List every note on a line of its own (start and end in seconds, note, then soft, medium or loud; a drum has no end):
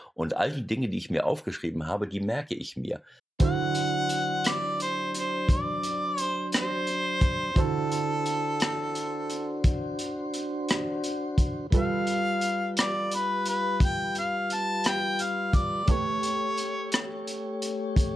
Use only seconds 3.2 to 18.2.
3.39 7.52 D3 soft
3.39 7.52 F#3 soft
3.39 7.51 D4 soft
3.39 7.52 E4 soft
3.39 7.52 F#4 soft
3.39 7.51 C5 soft
3.39 7.53 C5 soft
3.39 4.50 F#5 medium
3.39 kick medium
3.39 closed hi-hat medium
3.75 closed hi-hat soft
4.09 closed hi-hat soft
4.44 4.80 D5 medium
4.44 cross-stick medium
4.44 closed hi-hat medium
4.80 5.12 C5 medium
4.80 closed hi-hat soft
5.14 5.48 C5 medium
5.14 closed hi-hat soft
5.49 6.20 D5 medium
5.49 kick medium
5.49 closed hi-hat medium
5.83 closed hi-hat soft
6.18 6.50 C5 medium
6.18 closed hi-hat soft
6.52 cross-stick medium
6.52 closed hi-hat medium
6.57 7.62 C5 medium
6.87 closed hi-hat soft
7.21 kick medium
7.21 closed hi-hat soft
7.53 11.68 D3 soft
7.53 11.67 D4 soft
7.53 11.68 E4 soft
7.53 11.67 F#4 soft
7.53 11.68 F#4 soft
7.53 11.67 C5 soft
7.53 kick medium
7.53 closed hi-hat medium
7.58 9.66 A4 medium
7.58 11.69 C5 soft
7.92 closed hi-hat soft
8.26 closed hi-hat soft
8.60 cross-stick medium
8.60 closed hi-hat medium
8.95 closed hi-hat soft
9.30 closed hi-hat soft
9.64 kick medium
9.64 closed hi-hat medium
9.99 closed hi-hat soft
10.34 closed hi-hat soft
10.69 cross-stick medium
10.69 closed hi-hat medium
11.04 closed hi-hat soft
11.38 kick medium
11.38 closed hi-hat soft
11.70 15.83 G3 soft
11.70 15.85 G3 soft
11.70 15.84 F4 soft
11.70 15.85 F4 soft
11.70 15.85 A4 soft
11.70 15.83 B4 soft
11.70 kick medium
11.70 closed hi-hat medium
11.75 15.85 B4 soft
11.75 12.74 F5 medium
12.07 closed hi-hat soft
12.41 closed hi-hat soft
12.77 13.16 D5 medium
12.77 cross-stick medium
12.77 closed hi-hat medium
13.11 13.47 B4 medium
13.11 closed hi-hat soft
13.46 13.80 B4 medium
13.46 closed hi-hat soft
13.80 kick medium
13.80 closed hi-hat medium
13.85 14.15 G5 medium
14.15 14.55 F5 medium
14.15 closed hi-hat soft
14.50 14.89 A5 medium
14.50 closed hi-hat soft
14.84 15.23 G5 medium
14.84 cross-stick medium
14.84 closed hi-hat medium
15.19 15.57 F5 medium
15.19 closed hi-hat soft
15.53 15.93 D5 medium
15.53 kick soft
15.53 closed hi-hat soft
15.85 18.15 A3 soft
15.85 18.15 G4 soft
15.85 18.15 C#5 soft
15.85 kick medium
15.85 closed hi-hat medium
15.89 18.15 G4 soft
15.89 18.15 B4 soft
15.89 18.15 C#5 soft
15.89 16.94 C#5 medium
16.23 closed hi-hat soft
16.58 closed hi-hat soft
16.92 cross-stick medium
16.92 closed hi-hat medium
17.27 closed hi-hat soft
17.62 closed hi-hat soft
17.96 kick medium
17.96 closed hi-hat medium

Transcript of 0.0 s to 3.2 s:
Und all die Dinge, die ich mir aufgeschrieben habe, die merke ich mir.